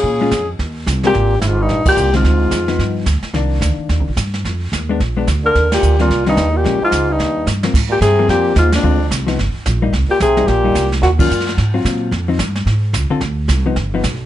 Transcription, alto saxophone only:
X:1
M:4/4
L:1/16
Q:"Swing" 1/4=219
K:Eb
V:1 name="Alto saxophone"
A6 z8 G2- | G3- G/2 _F/2 =F2 E4 G4 F2- | F8- F2 z6 | z16 |
z12 z2 B2- | B2 G4 F4 E4 G2- | G2 F4 E6 z4 | [K:Ab] z2 G2 A4 G4 F2 =D2- |
=D4 z12 | z2 G2 A4 G6 z2 | _G2 F6 z8 | z16 |
z16 |]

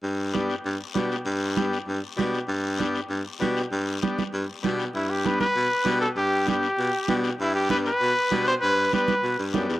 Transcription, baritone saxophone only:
X:1
M:4/4
L:1/8
Q:1/4=196
K:G
V:1 name="Baritone saxophone" clef=bass
G,,4 G,, z B,,2 | G,,4 G,, z B,,2 | G,,4 G,, z B,,2 | G,,2 z2 G,, z B,,2 |
G,,4 B,, z B,,2 | G,,4 B,, z B,,2 | G,,4 B,, z B,,2 | G,,2 z2 B,, G,, F,, E,, |]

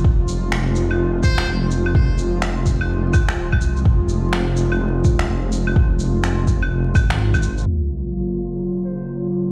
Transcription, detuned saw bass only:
X:1
M:4/4
L:1/8
Q:"Swing 16ths" 1/4=126
K:Fphr
V:1 name="Detuned saw bass" clef=bass
F,,,4- F,,, E,,, F,,,2 | F,,,4- F,,, z E,,, C,, | F,,,4- F,,, E,,, F,,,2 | F,,,4- F,,, A,,,3 |
z8 |]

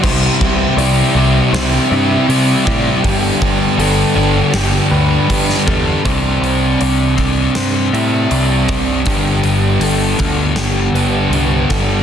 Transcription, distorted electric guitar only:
X:1
M:4/4
L:1/8
Q:1/4=80
K:Clyd
V:1 name="Distorted electric guitar" clef=bass
[C,G,C]2 [C,G,C] [G,C] [C,G,C]2 [C,G,C] [G,C] | [G,,D,G,]2 [G,,D,G,] [D,G,] [G,,D,G,]2 [G,,D,G,] [D,G,] | [C,G,C]3 [C,G,C]4- [C,G,C] | [G,,D,G,]3 [G,,D,G,]4- [G,,D,G,] |]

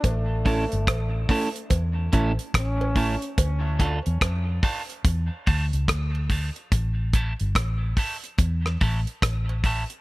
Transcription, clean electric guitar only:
X:1
M:4/4
L:1/8
Q:"Swing 16ths" 1/4=72
K:Aphr
V:1 name="Clean electric guitar"
z [A,^CEA] z [A,CEA] z [A,CEA] z [A,CEA] | z [A,DFA] z [A,DFA] z [A,DFA] z [A,DFA] | z [A,^CEA] z [A,CEA] z [A,CEA] z [A,CEA] |]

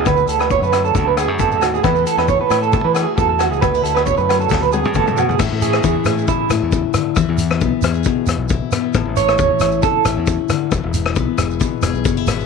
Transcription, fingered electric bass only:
X:1
M:4/4
L:1/16
Q:"Swing 16ths" 1/4=135
K:A
V:1 name="Fingered electric bass" clef=bass
D,,2 D,,3 F,,3 D,,3 F,,3 ^D,,2 | E,,2 z E,,2 z A,,3 E,2 z E,,3 C,, | D,,2 D,,3 F,,3 D,,3 F,,3 B,,2 | A,, A,,3 E,, z A,,2 z2 A,, E,,2 z3 |
E,, E,,3 B,,, z E,,2 z2 E,, B,,,2 z3 | A,,, A,,,3 E,, z A,,,2 z2 A,,, E,,2 z3 | E,,, E,,,3 B,,, z E,,,2 z2 E,,, B,,, F,,,2 G,,,2 |]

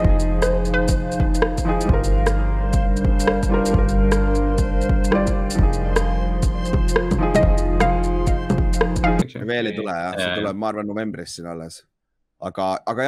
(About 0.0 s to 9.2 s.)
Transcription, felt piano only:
X:1
M:4/4
L:1/8
Q:"Swing 16ths" 1/4=130
K:Fdor
V:1 name="Felt piano"
[F,EA]6- [F,EA] [F,EA] | [G,FB]6- [G,FB] [G,FB] | [G,FB]6 [G,Fd]2 | [F,EA]6- [F,EA] [F,EA] |
[F,EA]6- [F,EA] [F,EA] |]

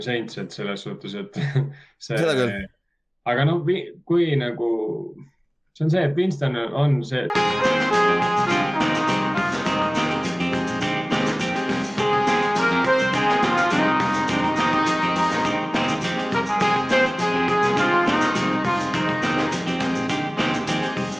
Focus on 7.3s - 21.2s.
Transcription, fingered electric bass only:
X:1
M:4/4
L:1/16
Q:1/4=104
K:Fdor
V:1 name="Fingered electric bass" clef=bass
F,,,2 z3 F,, z C,,2 z F,,, z C,,2 F,,,2 | F,,,4- F,,, F,,2 B,,,2 z F,,, E,,2 z F,,, z | F,,,2 z3 F,, z C,,2 z F,,, z C,,2 F,,,2 | F,,,4- F,,, F,,2 B,,,2 z F,,, E,,2 z F,,, z |
F,,,2 z3 F,, z C,,2 z F,,, z C,,2 F,,,2 | F,,,4- F,,, F,,2 B,,,2 z F,,, E,,2 z F,,, z |]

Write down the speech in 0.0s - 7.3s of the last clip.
Saints, et selles suhtes, et see aga noh, kui nagu, see on see, et Winston on see